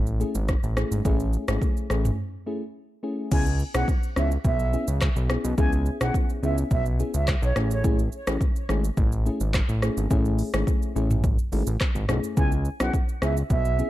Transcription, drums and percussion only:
0.07 shaker
0.20 shaker
0.35 shaker
0.48 kick, cross-stick, shaker
0.63 shaker
0.77 cross-stick, shaker
0.92 shaker
1.05 kick, shaker
1.20 shaker
1.33 shaker
1.48 cross-stick, shaker
1.62 kick, shaker
1.77 shaker
1.90 cross-stick, shaker
2.05 mid tom, shaker
3.31 kick, crash, shaker
3.46 shaker
3.59 shaker
3.74 cross-stick, shaker
3.88 kick, shaker
4.03 shaker
4.16 cross-stick, shaker
4.31 shaker
4.44 kick, shaker
4.59 shaker
4.73 shaker
4.88 shaker
5.01 kick, cross-stick, clap, shaker
5.16 shaker
5.30 cross-stick, shaker
5.45 shaker
5.58 kick, shaker
5.73 shaker
5.86 shaker
6.01 cross-stick, shaker
6.14 kick, shaker
6.30 shaker
6.43 shaker
6.58 shaker
6.71 kick, shaker
6.86 shaker
7.00 shaker
7.14 shaker
7.28 kick, cross-stick, clap, shaker
7.43 shaker
7.56 cross-stick, shaker
7.71 shaker
7.84 kick, shaker
7.99 shaker
8.12 shaker
8.27 cross-stick, shaker
8.41 kick, shaker
8.56 shaker
8.69 cross-stick, shaker
8.84 shaker
8.97 kick, shaker
9.12 shaker
9.26 shaker
9.40 shaker
9.54 kick, cross-stick, clap, shaker
9.69 shaker
9.82 cross-stick, shaker
9.97 shaker
10.11 kick, shaker
10.25 shaker
10.39 open hi-hat, shaker
10.54 cross-stick, shaker
10.67 kick, shaker
10.82 shaker
10.96 shaker
11.11 mid tom, shaker
11.24 kick, shaker
11.39 shaker
11.52 open hi-hat, shaker
11.67 shaker
11.80 kick, cross-stick, clap, shaker
11.95 mid tom, shaker
12.09 cross-stick, shaker
12.24 shaker
12.37 kick, shaker
12.52 shaker
12.65 shaker
12.80 cross-stick, shaker
12.94 kick, shaker
13.09 shaker
13.22 cross-stick, shaker
13.37 shaker
13.50 kick, shaker
13.65 shaker
13.79 shaker

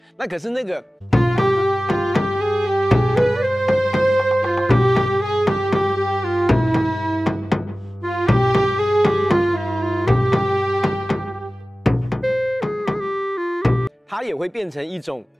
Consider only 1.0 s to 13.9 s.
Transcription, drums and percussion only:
1.13 frame drum, darbuka dum
1.27 darbuka ka
1.38 darbuka tek, frame drum
1.89 darbuka tek, frame drum
2.15 darbuka tek, frame drum
2.91 frame drum, darbuka dum
3.17 frame drum
3.43 darbuka ka
3.68 darbuka tek, frame drum
3.93 darbuka tek, frame drum
4.19 darbuka tek
4.31 darbuka ka
4.44 darbuka tek
4.57 darbuka ka
4.69 darbuka dum, frame drum
4.83 darbuka ka
4.95 darbuka tek, frame drum
5.47 darbuka tek, frame drum
5.73 darbuka tek, frame drum
6.49 frame drum, darbuka dum
6.64 darbuka ka
6.74 darbuka tek, frame drum
7.26 darbuka tek, frame drum
7.52 darbuka tek, frame drum
8.28 frame drum, darbuka dum
8.41 darbuka ka
8.55 darbuka tek, frame drum
9.05 darbuka tek, frame drum
9.31 darbuka tek, frame drum
10.07 darbuka dum, frame drum
10.19 darbuka ka
10.32 darbuka tek, frame drum
10.84 darbuka tek, frame drum
11.09 darbuka tek, frame drum
11.60 darbuka ka
11.86 darbuka dum, frame drum
11.99 darbuka ka
12.12 darbuka tek, frame drum
12.62 darbuka tek, frame drum
12.88 darbuka tek, frame drum
13.65 darbuka dum, frame drum

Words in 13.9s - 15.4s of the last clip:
它也会变成一种